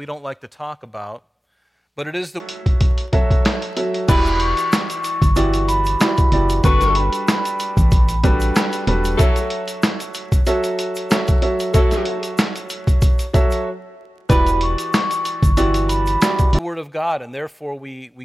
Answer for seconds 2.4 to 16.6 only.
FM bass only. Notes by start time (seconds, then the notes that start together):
4.09 E1
5.22 G1
6.32 F#1
6.64 G1
7.77 A1
8.87 E1
14.30 E1
15.43 G1
16.53 F#1